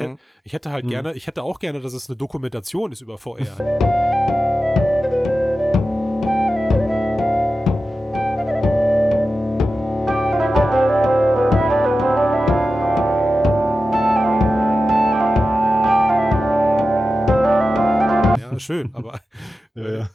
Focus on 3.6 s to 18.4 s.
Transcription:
3.60 5.74 D2 medium
3.60 5.73 A2 medium
3.65 3.80 D5 medium
3.81 4.14 F5 medium
3.81 frame drum medium
4.13 4.31 G5 medium
4.28 4.63 F5 medium
4.28 frame drum medium
4.62 4.80 E5 medium
4.76 5.02 D5 medium
4.76 frame drum medium
4.93 frame drum soft
5.02 5.06 C5 medium
5.11 5.27 B4 medium
5.25 5.58 C5 medium
5.25 frame drum medium
5.41 frame drum soft
5.58 5.73 D5 medium
5.74 9.59 D2 medium
5.74 9.59 A2 medium
5.74 frame drum medium
6.23 6.50 G5 medium
6.23 frame drum medium
6.39 frame drum soft
6.48 6.58 F5 medium
6.56 6.71 E5 medium
6.70 6.77 D5 medium
6.70 frame drum medium
6.75 6.81 C5 medium
6.80 6.87 D5 medium
6.88 7.17 E5 medium
7.18 7.63 F5 medium
7.18 frame drum medium
7.34 frame drum soft
7.66 frame drum medium
8.13 8.36 G5 medium
8.13 frame drum soft
8.31 frame drum soft
8.37 8.41 F5 medium
8.46 8.52 E5 medium
8.51 8.56 D5 medium
8.55 8.62 E5 medium
8.62 9.23 D5 medium
8.62 frame drum medium
9.11 frame drum medium
9.60 13.44 D2 medium
9.60 13.43 A2 medium
9.60 frame drum medium
10.07 12.80 G4 medium
10.07 10.34 G5 medium
10.07 frame drum medium
10.24 frame drum soft
10.33 10.46 F4 medium
10.33 10.39 F5 medium
10.40 11.52 E4 medium
10.40 10.46 E5 medium
10.55 11.69 D4 medium
10.55 10.62 D5 medium
10.55 frame drum medium
10.72 11.04 C4 medium
10.72 10.91 C5 medium
10.89 11.07 D5 medium
11.04 11.42 C4 medium
11.04 11.36 C5 medium
11.04 frame drum medium
11.21 frame drum soft
11.36 11.83 B3 medium
11.36 11.51 B4 medium
11.52 12.32 E4 medium
11.52 11.67 E5 medium
11.52 frame drum medium
11.70 12.16 D4 medium
11.70 11.87 D5 medium
11.84 12.07 B3 medium
11.84 12.01 B4 medium
11.99 16.01 C4 medium
11.99 12.18 C5 medium
11.99 frame drum medium
12.17 15.90 D4 medium
12.17 12.35 D5 medium
12.32 12.55 E4 medium
12.32 12.50 E5 medium
12.48 14.25 F4 medium
12.48 12.97 F5 medium
12.48 frame drum medium
12.80 14.17 G4 medium
12.97 frame drum medium
13.12 frame drum soft
13.45 17.25 D2 medium
13.45 17.25 A2 medium
13.45 frame drum medium
13.92 14.89 A4 medium
13.92 14.18 A5 medium
13.92 frame drum medium
14.09 frame drum soft
14.16 15.12 G4 medium
14.16 14.25 G5 medium
14.24 15.19 F4 medium
14.24 14.40 F5 medium
14.41 frame drum medium
14.89 17.82 A4 medium
14.89 15.14 A5 medium
14.89 frame drum medium
15.05 frame drum soft
15.12 15.83 G4 medium
15.12 15.22 G5 medium
15.20 16.08 F4 medium
15.20 15.36 F5 medium
15.36 frame drum medium
15.84 18.00 G4 medium
15.84 16.11 G5 medium
15.84 frame drum medium
16.00 frame drum soft
16.09 17.76 F4 medium
16.09 16.20 F5 medium
16.18 16.35 E5 medium
16.31 17.44 D4 medium
16.31 16.97 D5 medium
16.31 frame drum medium
16.47 frame drum soft
16.65 frame drum soft
16.79 frame drum medium
17.12 frame drum soft
17.26 18.36 D2 medium
17.26 18.36 A2 medium
17.26 18.36 C4 medium
17.26 17.46 C5 medium
17.26 frame drum medium
17.43 18.36 D4 medium
17.43 17.62 D5 medium
17.43 frame drum soft
17.61 17.79 E5 medium
17.76 18.08 F4 medium
17.76 18.02 F5 medium
17.76 frame drum medium
18.00 18.36 G4 medium
18.00 18.08 G5 medium
18.07 18.25 F4 medium
18.07 18.23 F5 medium
18.07 frame drum soft
18.23 18.36 F4 medium
18.23 18.36 F5 medium
18.23 frame drum medium

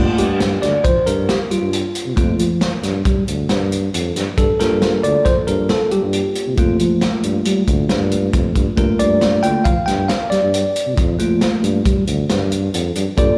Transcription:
0.00 0.25 A3 soft
0.00 0.25 A#3 soft
0.00 0.26 F4 medium
0.18 0.60 G2 medium
0.18 0.64 G4 medium
0.18 closed hi-hat medium
0.40 snare medium
0.40 closed hi-hat medium
0.62 0.73 D2 medium
0.62 0.83 D5 medium
0.62 snare soft
0.62 closed hi-hat medium
0.84 0.95 F3 medium
0.84 1.05 C5 medium
0.84 kick medium
0.84 closed hi-hat medium
1.06 1.27 G2 medium
1.06 1.29 A#4 medium
1.06 closed hi-hat medium
1.29 1.39 G4 medium
1.29 snare loud
1.29 closed hi-hat medium
1.51 1.61 G3 medium
1.51 2.13 F4 medium
1.51 closed hi-hat medium
1.61 1.82 G2 medium
1.73 closed hi-hat medium
1.95 closed hi-hat medium
2.06 2.19 C3 medium
2.16 2.38 F2 medium
2.16 2.46 A3 soft
2.16 2.47 A#3 soft
2.16 2.47 F4 medium
2.16 kick loud
2.16 closed hi-hat medium
2.39 2.60 F3 medium
2.39 closed hi-hat medium
2.61 snare loud
2.61 closed hi-hat medium
2.83 3.04 G2 medium
2.83 snare soft
2.83 closed hi-hat medium
3.05 3.26 G3 medium
3.05 kick loud
3.05 closed hi-hat medium
3.28 3.48 D2 medium
3.28 closed hi-hat medium
3.49 3.91 G2 medium
3.49 snare loud
3.49 closed hi-hat medium
3.72 closed hi-hat medium
3.94 4.14 F2 medium
3.94 closed hi-hat medium
4.15 4.26 G2 medium
4.15 snare soft
4.15 closed hi-hat medium
4.38 4.48 G2 loud
4.38 4.58 A4 medium
4.38 kick medium
4.38 closed hi-hat medium
4.59 5.01 G2 medium
4.59 6.57 A#3 soft
4.59 6.58 F4 medium
4.59 5.68 A4 medium
4.59 5.05 A#4 medium
4.59 snare soft
4.59 closed hi-hat medium
4.82 snare loud
4.82 closed hi-hat medium
5.03 5.14 D2 loud
5.03 5.26 D5 loud
5.03 closed hi-hat medium
5.25 5.36 F3 medium
5.25 5.35 C5 medium
5.25 kick loud
5.25 snare soft
5.25 closed hi-hat medium
5.47 5.69 G2 loud
5.47 5.70 A#4 medium
5.47 closed hi-hat medium
5.69 5.90 A4 medium
5.69 snare loud
5.69 closed hi-hat medium
5.91 6.02 G3 medium
5.91 6.54 G4 medium
5.91 closed hi-hat medium
6.03 6.24 G2 medium
6.13 closed hi-hat medium
6.35 closed hi-hat medium
6.47 6.59 C3 medium
6.57 6.78 F2 medium
6.57 8.74 A3 soft
6.57 8.74 A#3 soft
6.57 8.75 F4 medium
6.57 kick loud
6.57 closed hi-hat medium
6.79 7.01 F3 medium
6.79 closed hi-hat medium
7.01 snare medium
7.01 closed hi-hat medium
7.23 7.45 G2 medium
7.23 closed hi-hat medium
7.45 7.66 G3 medium
7.45 closed hi-hat medium
7.67 7.88 D2 medium
7.67 kick medium
7.67 closed hi-hat medium
7.89 8.31 G2 medium
7.89 snare loud
7.89 closed hi-hat medium
8.11 closed hi-hat medium
8.33 8.54 F2 medium
8.33 kick loud
8.33 closed hi-hat medium
8.55 8.66 G2 medium
8.55 kick medium
8.55 closed hi-hat medium
8.77 8.88 G2 medium
8.77 9.43 A3 medium
8.77 9.43 A#3 soft
8.77 9.43 F4 medium
8.77 9.01 A#4 medium
8.77 kick loud
8.77 closed hi-hat medium
8.99 9.41 G2 medium
8.99 9.45 D5 medium
8.99 closed hi-hat medium
9.21 snare medium
9.21 closed hi-hat medium
9.43 9.54 D2 medium
9.43 9.64 A3 soft
9.43 9.64 A#3 soft
9.43 9.64 F4 medium
9.43 9.66 G5 loud
9.43 closed hi-hat medium
9.64 9.76 F3 medium
9.64 9.86 F5 medium
9.64 kick loud
9.64 closed hi-hat medium
9.86 10.08 G2 medium
9.86 10.07 G5 medium
9.86 snare soft
9.86 closed hi-hat medium
10.08 10.32 F5 medium
10.08 snare loud
10.08 closed hi-hat medium
10.30 10.42 G3 medium
10.30 10.93 D5 medium
10.30 snare soft
10.30 closed hi-hat medium
10.43 10.64 G2 medium
10.54 closed hi-hat medium
10.76 closed hi-hat medium
10.86 10.99 C3 medium
10.97 11.18 F2 loud
10.97 kick loud
10.97 closed hi-hat medium
11.19 11.40 F3 medium
11.19 11.82 A3 medium
11.19 11.82 A#3 medium
11.19 11.83 F4 medium
11.19 closed hi-hat medium
11.41 snare loud
11.41 closed hi-hat medium
11.63 11.84 G2 medium
11.63 closed hi-hat medium
11.85 12.06 G3 medium
11.85 kick loud
11.85 closed hi-hat medium
12.07 12.28 D2 medium
12.07 closed hi-hat medium
12.30 12.71 G2 loud
12.30 snare loud
12.30 closed hi-hat medium
12.52 closed hi-hat medium
12.73 12.94 F2 medium
12.73 closed hi-hat medium
12.95 13.06 G2 medium
12.95 closed hi-hat medium
13.17 13.28 G2 loud
13.17 13.38 A#3 soft
13.17 13.38 F4 medium
13.17 13.38 A4 medium
13.17 13.38 D5 medium
13.17 kick loud
13.17 closed hi-hat medium

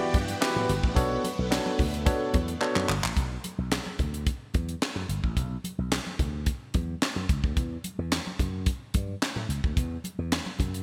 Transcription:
0.00 0.94 E3 medium
0.00 0.16 B3 medium
0.00 3.13 B3 medium
0.00 3.13 D4 medium
0.00 0.16 E4 medium
0.00 0.16 F#4 medium
0.00 0.94 F#4 medium
0.00 0.16 G4 medium
0.00 0.95 G4 medium
0.00 0.16 D5 loud
0.14 0.33 G2 medium
0.14 kick loud
0.14 closed hi-hat medium
0.14 high conga medium
0.28 closed hi-hat medium
0.41 0.71 B3 medium
0.41 0.71 E4 medium
0.41 0.71 F#4 medium
0.41 0.71 G4 medium
0.41 0.71 B4 loud
0.41 snare loud
0.41 clap medium
0.41 closed hi-hat medium
0.56 0.65 A2 medium
0.56 high conga medium
0.69 0.79 G1 medium
0.69 closed hi-hat medium
0.69 muted conga soft
0.84 0.96 A1 loud
0.84 kick medium
0.95 1.16 B1 loud
0.95 3.14 A3 medium
0.95 1.26 B3 medium
0.95 1.26 D4 medium
0.95 1.26 F#4 medium
0.95 1.26 A4 medium
0.95 1.26 C#5 medium
0.95 kick loud
0.95 closed hi-hat medium
0.95 muted conga soft
0.95 low conga medium
1.24 closed hi-hat medium
1.24 high conga medium
1.39 1.58 B1 medium
1.50 1.81 B3 medium
1.50 1.81 D4 medium
1.50 1.81 F#4 medium
1.50 1.81 A4 medium
1.50 1.81 C#5 medium
1.50 snare loud
1.50 clap medium
1.50 closed hi-hat loud
1.66 high conga medium
1.79 2.08 D2 loud
1.79 kick loud
1.79 open hi-hat medium
1.79 muted conga soft
1.79 low conga medium
1.94 closed hi-hat medium
2.05 2.36 B3 medium
2.05 2.36 D4 medium
2.05 2.36 F#4 medium
2.05 2.36 A4 medium
2.05 2.36 C#5 loud
2.05 kick loud
2.05 closed hi-hat loud
2.05 muted conga soft
2.33 2.54 E2 medium
2.33 kick medium
2.33 closed hi-hat medium
2.33 high conga medium
2.48 closed hi-hat medium
2.61 2.91 B3 medium
2.61 2.91 D4 medium
2.61 2.91 F#4 medium
2.61 2.91 A4 medium
2.61 2.92 C#5 loud
2.61 clap medium
2.61 muted conga soft
2.76 2.85 F#2 medium
2.76 clap medium
2.76 high conga medium
2.89 2.99 G1 medium
2.89 clap loud
3.03 3.13 A1 loud
3.03 clap loud
3.17 3.36 B1 loud
3.17 kick loud
3.17 closed hi-hat medium
3.17 muted conga soft
3.17 low conga medium
3.44 closed hi-hat medium
3.44 muted conga soft
3.44 high conga medium
3.58 3.78 B1 medium
3.72 snare loud
3.72 clap medium
3.72 closed hi-hat loud
3.72 muted conga soft
3.86 high conga medium
3.99 4.29 D2 medium
3.99 kick medium
3.99 closed hi-hat medium
3.99 muted conga soft
3.99 low conga medium
4.14 closed hi-hat medium
4.27 kick loud
4.27 closed hi-hat medium
4.54 4.74 E2 medium
4.54 kick medium
4.54 closed hi-hat medium
4.54 muted conga soft
4.54 high conga medium
4.69 closed hi-hat soft
4.82 snare loud
4.82 clap medium
4.82 closed hi-hat medium
4.96 5.05 F#2 medium
4.96 high conga medium
5.09 5.19 G1 medium
5.09 closed hi-hat medium
5.24 5.37 A1 medium
5.24 kick medium
5.37 5.56 B1 loud
5.37 kick loud
5.37 closed hi-hat medium
5.37 low conga medium
5.64 closed hi-hat medium
5.64 muted conga soft
5.64 high conga medium
5.79 5.98 B1 medium
5.92 snare loud
5.92 clap medium
5.92 closed hi-hat loud
5.92 muted conga soft
6.07 high conga medium
6.19 6.49 D2 medium
6.19 kick medium
6.19 closed hi-hat medium
6.19 muted conga soft
6.19 low conga medium
6.46 kick loud
6.46 closed hi-hat loud
6.74 6.94 E2 medium
6.74 kick medium
6.74 closed hi-hat medium
6.74 muted conga soft
6.74 high conga medium
7.02 snare loud
7.02 clap medium
7.02 closed hi-hat medium
7.02 muted conga soft
7.16 7.25 F#2 medium
7.16 high conga medium
7.29 7.39 C#2 medium
7.29 kick loud
7.29 closed hi-hat medium
7.29 muted conga soft
7.44 7.53 D2 medium
7.44 kick medium
7.57 7.76 E2 loud
7.57 kick loud
7.57 closed hi-hat medium
7.57 low conga medium
7.84 closed hi-hat medium
7.84 muted conga soft
7.84 high conga medium
7.99 8.18 E2 medium
8.12 snare loud
8.12 clap medium
8.12 closed hi-hat medium
8.12 muted conga soft
8.27 high conga medium
8.39 8.69 F#2 medium
8.39 kick medium
8.39 closed hi-hat medium
8.39 muted conga soft
8.39 low conga medium
8.66 kick loud
8.66 closed hi-hat medium
8.94 9.14 G2 medium
8.94 kick medium
8.94 closed hi-hat medium
8.94 muted conga soft
8.94 high conga medium
9.22 snare loud
9.22 clap medium
9.22 closed hi-hat medium
9.22 muted conga soft
9.36 9.45 A2 medium
9.36 high conga medium
9.49 9.59 C#2 medium
9.49 closed hi-hat medium
9.64 9.73 D2 medium
9.64 kick medium
9.77 9.96 E2 loud
9.77 kick loud
9.77 closed hi-hat medium
9.77 low conga medium
10.04 closed hi-hat medium
10.04 muted conga soft
10.04 high conga medium
10.19 10.38 E2 medium
10.32 snare loud
10.32 clap medium
10.32 closed hi-hat medium
10.46 high conga medium
10.59 10.83 F#2 medium
10.59 kick medium
10.59 closed hi-hat medium
10.59 low conga medium
10.74 closed hi-hat medium

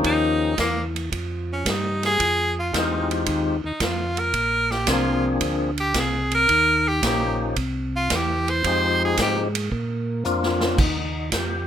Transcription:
0.00 0.56 D#2 medium
0.00 0.54 F3 medium
0.00 0.55 A#3 medium
0.00 0.55 C#4 medium
0.00 0.55 D#4 medium
0.00 0.55 G4 medium
0.04 0.55 D#4 medium
0.04 kick soft
0.04 ride medium
0.58 1.10 E2 medium
0.58 0.82 A#3 medium
0.58 kick soft
0.58 snare medium
0.58 hi-hat pedal soft
0.58 ride medium
0.96 ride soft
1.12 1.64 F2 medium
1.12 kick soft
1.12 ride medium
1.53 1.72 C#4 medium
1.65 2.18 G2 medium
1.65 kick soft
1.65 snare medium
1.65 hi-hat pedal soft
1.65 ride medium
1.70 2.05 D#4 medium
2.03 2.54 G#4 loud
2.03 snare soft
2.03 ride soft
2.20 2.72 F2 medium
2.20 kick soft
2.20 ride medium
2.59 2.79 F4 medium
2.73 3.25 E2 medium
2.73 3.57 G#3 medium
2.73 3.57 C4 medium
2.73 3.57 D#4 medium
2.73 3.57 F4 medium
2.73 3.57 G4 medium
2.73 kick soft
2.73 snare medium
2.73 hi-hat pedal medium
2.73 ride medium
2.77 3.12 D#4 medium
3.11 ride soft
3.26 3.61 D#2 medium
3.26 kick soft
3.26 ride medium
3.64 3.72 D#2 soft
3.64 3.85 D#4 medium
3.80 4.33 F2 medium
3.80 4.20 F4 medium
3.80 kick soft
3.80 snare medium
3.80 hi-hat pedal soft
3.80 ride medium
4.17 4.73 A#4 loud
4.17 ride soft
4.34 4.86 A#1 medium
4.34 kick soft
4.34 ride medium
4.71 4.91 G4 medium
4.71 snare soft
4.87 5.40 C2 medium
4.87 5.71 F3 medium
4.87 5.71 A#3 medium
4.87 5.71 C4 medium
4.87 5.71 D4 medium
4.87 5.26 F4 medium
4.87 5.71 G#4 medium
4.87 kick soft
4.87 snare medium
4.87 hi-hat pedal medium
4.87 ride medium
5.41 5.94 D2 medium
5.41 kick soft
5.41 ride medium
5.78 6.00 G4 medium
5.78 ride soft
5.94 6.47 C2 medium
5.94 kick soft
5.94 snare medium
5.94 hi-hat pedal medium
5.94 ride medium
5.99 6.34 G#4 medium
6.31 6.90 A#4 loud
6.31 ride soft
6.49 7.01 D#2 medium
6.49 kick soft
6.49 ride medium
6.88 7.04 G4 loud
7.03 7.55 A#1 medium
7.03 7.57 F3 medium
7.03 7.57 A#3 medium
7.03 7.57 C#4 medium
7.03 7.57 D#4 medium
7.03 7.57 G4 medium
7.03 7.39 G4 medium
7.03 kick soft
7.03 snare medium
7.03 hi-hat pedal medium
7.03 ride medium
7.56 8.09 C2 medium
7.56 kick soft
7.56 ride medium
7.96 8.16 F4 medium
8.10 8.63 E2 medium
8.10 kick soft
8.10 snare medium
8.10 hi-hat pedal medium
8.10 ride medium
8.15 8.51 G4 medium
8.48 9.02 C5 loud
8.48 ride soft
8.64 9.17 F2 medium
8.64 9.48 F3 medium
8.64 9.48 G#3 medium
8.64 9.48 C4 medium
8.64 9.48 D#4 medium
8.64 9.48 G4 medium
8.64 kick soft
8.64 ride medium
9.04 9.18 G#4 medium
9.17 9.70 G#2 medium
9.17 kick soft
9.17 snare medium
9.17 hi-hat pedal medium
9.17 ride medium
9.22 9.43 G4 medium
9.55 ride medium
9.72 10.24 A#2 medium
9.72 kick soft
10.25 10.77 F2 medium
10.25 10.79 F3 medium
10.25 10.79 A#3 medium
10.25 10.79 C4 medium
10.25 10.79 D4 medium
10.25 10.79 F4 medium
10.25 hi-hat pedal soft
10.43 snare medium
10.60 snare medium
10.65 10.72 C#4 medium
10.78 11.30 D#2 medium
10.78 11.30 D#4 medium
10.78 kick medium
10.78 crash medium
11.32 11.66 F2 medium
11.32 11.66 G4 medium
11.32 kick soft
11.32 snare medium
11.32 hi-hat pedal soft
11.32 ride medium

